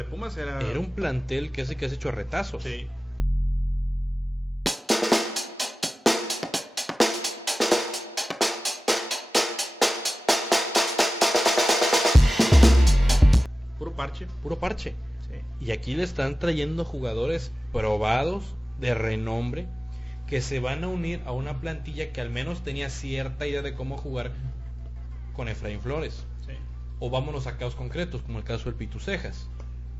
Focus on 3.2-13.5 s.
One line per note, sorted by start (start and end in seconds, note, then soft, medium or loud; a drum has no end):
3.20 4.64 F1 medium
4.66 kick loud
4.66 closed hi-hat medium
4.89 snare medium
4.89 closed hi-hat medium
5.02 snare soft
5.12 snare loud
5.12 closed hi-hat medium
5.36 closed hi-hat medium
5.60 closed hi-hat medium
5.83 kick medium
5.83 closed hi-hat medium
6.06 snare loud
6.06 closed hi-hat medium
6.30 closed hi-hat medium
6.43 kick medium
6.54 kick loud
6.54 closed hi-hat medium
6.77 closed hi-hat medium
6.89 kick medium
7.00 snare loud
7.00 closed hi-hat medium
7.13 closed hi-hat soft
7.24 closed hi-hat medium
7.47 closed hi-hat medium
7.60 snare soft
7.71 snare loud
7.71 closed hi-hat medium
7.94 closed hi-hat medium
8.17 closed hi-hat medium
8.30 kick medium
8.41 snare soft
8.41 closed hi-hat medium
8.65 closed hi-hat medium
8.88 snare medium
8.88 closed hi-hat medium
9.11 closed hi-hat medium
9.35 snare medium
9.35 closed hi-hat medium
9.59 closed hi-hat medium
9.81 snare medium
9.81 closed hi-hat medium
10.05 closed hi-hat medium
10.29 snare medium
10.29 closed hi-hat medium
10.52 snare medium
10.52 closed hi-hat medium
10.75 snare medium
10.75 closed hi-hat medium
10.87 closed hi-hat soft
10.98 snare medium
10.98 closed hi-hat medium
11.21 snare medium
11.21 closed hi-hat medium
11.35 snare medium
11.45 snare medium
11.45 closed hi-hat medium
11.58 snare medium
11.69 snare loud
11.69 closed hi-hat medium
11.81 snare medium
11.93 snare loud
11.93 closed hi-hat medium
12.05 snare medium
12.15 12.26 F1 loud
12.15 kick loud
12.15 closed hi-hat medium
12.15 crash medium
12.39 snare medium
12.39 closed hi-hat medium
12.52 12.88 C2 medium
12.52 snare soft
12.63 snare loud
12.63 closed hi-hat medium
12.86 13.19 F1 medium
12.86 closed hi-hat medium
13.09 closed hi-hat medium
13.22 13.31 F1 medium
13.33 kick loud
13.33 closed hi-hat medium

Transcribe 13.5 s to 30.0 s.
Puro parche. puro parche. Sí. Y aquí le están trayendo jugadores probados, de renombre, que se van a unir a una plantilla que al menos tenía cierta idea de cómo jugar con Efraín Flores. Sí. O vámonos a casos concretos, como el caso del Pitu Cejas,